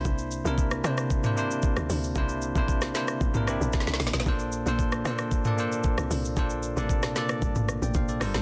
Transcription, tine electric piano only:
\new Staff \with { instrumentName = "Tine electric piano" } { \time 4/4 \key bes \lydian \tempo 4 = 114 << { r1 | r1 | r1 | r2 r8. <d'' g''>16 <c'' f''>16 <a' d''>8 r16 | } \\ { <c bes d' e' c''>8 r16 <c bes d' e' bes'>8 r16 <c bes d' e' c''>8 r16 <c bes d' e' c''>16 <c bes d' e' c''>4~ <c bes d' e' c''>16 r16 | <c bes d' e' c''>8 r16 <c bes d' e' c''>8 r16 <c bes d' e' c''>8 r16 <c bes d' e' bes'>16 <c bes d' e' g'>4~ <c bes d' e' g'>16 r16 | <bes, bes d' a' c''>8 r16 <bes, bes d' a' c''>8 r16 <bes, bes d' a' c''>8 r16 <bes, bes d' a' d''>16 <bes, bes d' a' c''>4~ <bes, bes d' a' c''>16 r16 | <bes, bes d' a' c''>8 r16 <c bes d' a' d''>8 r16 <bes, bes d' a' d''>8 r4. <g d' f' a' bes' c''>8 | } >> }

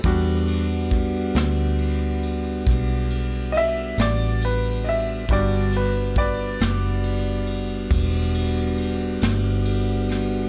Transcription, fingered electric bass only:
\new Staff \with { instrumentName = "Fingered electric bass" } { \clef bass \time 12/8 \key e \minor \tempo 4. = 46 e,4. d,4. b,,4. a,,4. | g,,4. fis,,4. e,,4. g,,4. | }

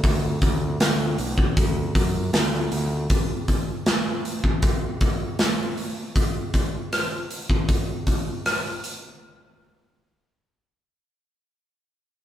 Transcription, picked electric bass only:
\new Staff \with { instrumentName = "Picked electric bass" } { \clef bass \time 4/4 \key d \major \tempo 4 = 78 d,8 d,8 d,8 b,,8 d,8 fis,8 d,8 d,8 | r1 | r1 | r1 | }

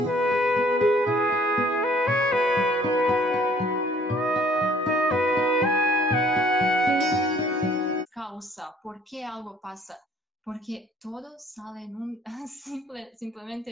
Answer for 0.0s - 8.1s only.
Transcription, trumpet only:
\new Staff \with { instrumentName = "Trumpet" } { \time 4/4 \key b \major \tempo 4 = 119 b'4. b'8 gis'4. b'8 | cis''8 b'4 b'2 r8 | dis''4. dis''8 b'4 gis''4 | fis''2. r4 | }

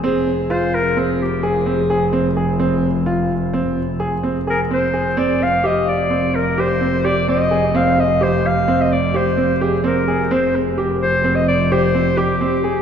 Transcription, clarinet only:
\new Staff \with { instrumentName = "Clarinet" } { \time 11/8 \key f \dorian \tempo 4 = 128 aes'4 c''8 bes'8 aes'8 g'8 aes'4. r4 | r1 bes'8 c''4 | d''8 f''8 ees''8 d''4 bes'8 c''4 d''8 ees''4 | f''8 ees''8 c''8 f''8. ees''16 d''8 c''4 aes'8 bes'4 |
c''8 aes'8 r8 c''8. ees''16 d''8 c''4 g'4. | }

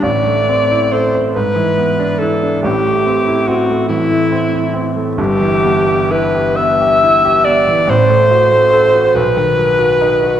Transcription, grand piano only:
\new Staff \with { instrumentName = "Grand piano" } { \time 6/8 \key a \dorian \tempo 4. = 46 <a,, a,>16 a16 c'16 e'16 a'16 c''16 gis,16 e16 b16 d'16 e'16 d'16 | <a,, a,>16 a16 c'16 e'16 c'16 a16 e16 a16 c'16 e'16 c'16 a16 | \key e \minor <g,, g,>16 e16 b16 g'16 e'16 g'16 b16 g'16 e'16 g'16 b16 e16 | <a,, a,>16 a16 fis'16 a16 a'16 fis'16 b,,16 dis16 fis16 fis'16 dis'16 fis'16 | }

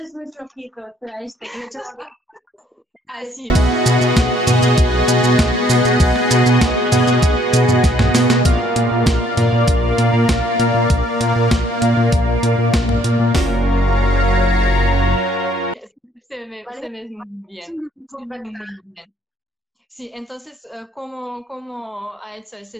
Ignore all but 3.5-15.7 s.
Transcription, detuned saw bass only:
\new Staff \with { instrumentName = "Detuned saw bass" } { \clef bass \time 4/4 \key ais \phrygian \tempo 4 = 98 b,,16 r16 b,16 b,16 b,,16 r16 b,16 b,16 b,,8 b,16 b,16 b,,16 r16 b,16 b,16 | b,,16 r16 b,16 b,16 b,,16 r16 b,16 b,16 b,,16 r16 b,16 b,16 b,,8 b,16 b,16 | ais,,16 r16 ais,16 ais,16 ais,,16 r16 ais,16 ais,16 ais,,8 ais,16 ais,16 ais,,16 r16 ais,16 ais,16 | ais,,16 r16 ais,16 ais,16 ais,,16 r16 ais,16 ais,16 ais,,8 ais,16 ais,16 ais,,8 ais,16 ais,16 |
fis,,2. r4 | }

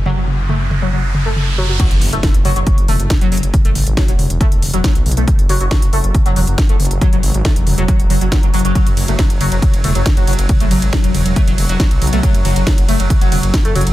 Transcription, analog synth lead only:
\new Staff \with { instrumentName = "Analog synth lead" } { \clef bass \time 4/4 \key e \mixolydian \tempo 4 = 138 fis16 fis16 r8 a16 r8 fis16 fis16 r8 a16 r8 fis16 fis16 | fis16 r8 a16 r8 fis16 fis16 r8 a16 r8 fis16 fis16 r16 | r16 a16 r8 fis16 fis16 r8 a16 r8 fis16 fis16 r8 a16 | r8 fis16 fis16 r8 a16 r8 fis16 fis16 r8 a16 r8 |
fis16 fis16 r8 a16 r8 fis16 fis16 r16 fis16 fis16 fis16 fis16 fis16 fis16 | fis16 r8 a16 fis16 r16 fis16 fis16 r8 a16 fis16 r16 fis16 fis16 r16 | r16 a16 fis16 r16 fis16 fis16 r8 a16 fis16 r16 fis16 fis16 r8 a16 | fis16 r16 fis16 fis16 r8 a16 fis16 r16 fis16 fis16 r8 a16 fis16 r16 | }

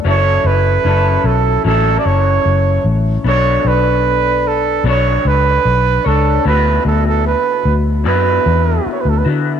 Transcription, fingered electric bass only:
\new Staff \with { instrumentName = "Fingered electric bass" } { \clef bass \time 4/4 \key b \minor \tempo 4 = 75 fis,,8 fis,,8 fis,,8 b,,8 a,,8 fis,,8 fis,,8 a,,8 | b,,8 b,,4. b,,8 cis,8 b,,8 cis,8 | d,8 d,8. r16 d,8 fis,8 e,8 r16 d,16 d8 | }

